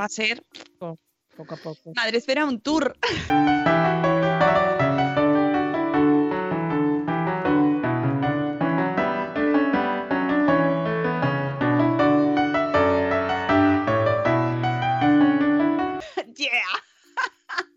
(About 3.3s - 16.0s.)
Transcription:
Already playing: A4
3.30 D3 G5
3.47 F#5
3.66 E3 G4 E5
3.84 F#4
4.03 E4 C#5
4.23 G4
4.41 F#3 F#4 D5
4.48 E5
4.55 D5
4.79 C#3 E5
4.98 F#5
5.16 D3 A4 D5
5.35 G4
5.54 F#4
5.74 E4
5.94 D3 F#4 A4
6.31 F#3
6.51 E3
6.70 D3 A4
7.08 E3 G4
7.27 F#3
7.45 D3 F#4 B4
7.83 B2 E4
8.03 C#3
8.22 D3 D4 F#5
8.61 E3 C#4
8.78 F#3
8.97 G3 B3 E5
9.36 A3 D4
9.54 C#4
9.73 G3 B3
10.11 F#3 C#4
10.29 D4
10.48 E3 C#4 C#5
10.85 A3
11.04 B3
11.22 C#3 C#4
11.61 B2 D4
11.79 E4
11.99 D3 F#4 D5
12.37 F#5
12.54 E5
12.74 F#2 A4 D5
13.11 E5
13.29 F#5
13.49 G2 G4 E5
13.87 A2 C#5
14.06 D5
14.25 B2 E4 E5
14.63 F#5
14.82 G5
15.01 D3 D4 F#5
15.21 C#4
15.41 D4
15.59 E4
15.79 F#4

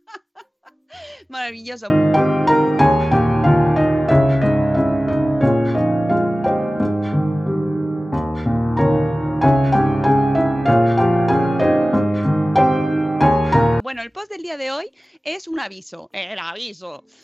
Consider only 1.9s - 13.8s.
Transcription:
Already playing: G#2 D#3 D#4 F4 C5 D#5 F5
2.14 C4 G4 G5
2.47 A#4 A#5
2.79 D#2 G#4 C#5 G#5
3.11 A#2 G4 G5
3.44 D#3 F4 F5
3.76 D#4 D#5
4.08 C#2 E4 G#4 C#5 E5
4.41 G#2 D#4 D#5
4.74 C#3 E4 E5
5.08 D#4 D#5
5.41 A#2 C#4 F4 G#4 C#5
5.75 F3 D#4 D#5
6.09 G#3 F4 F5
6.44 G4 C5 D#5 G5
6.80 G#2
7.13 D#3
7.46 G3
8.12 D#2
8.46 A#2
8.77 D#3 A#4 C#5 A#5
9.41 C#2 G#4 C#5 E5 G#5
9.72 G#2 G4 G5
10.04 C#3 G#4 G#5
10.35 E4 E5
10.66 A#2 F4 G#4 C#5 F5
10.97 F3 G4 G5
11.28 C#4 G#4 G#5
11.59 D#4 G4 C5 D#5
11.93 G#2
12.25 D#3
12.56 C4 G4 C5 G5
13.21 D#2 G#4 C#5 G#5
13.52 A#2 A#4 A#5

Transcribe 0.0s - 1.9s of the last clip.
Maravilloso.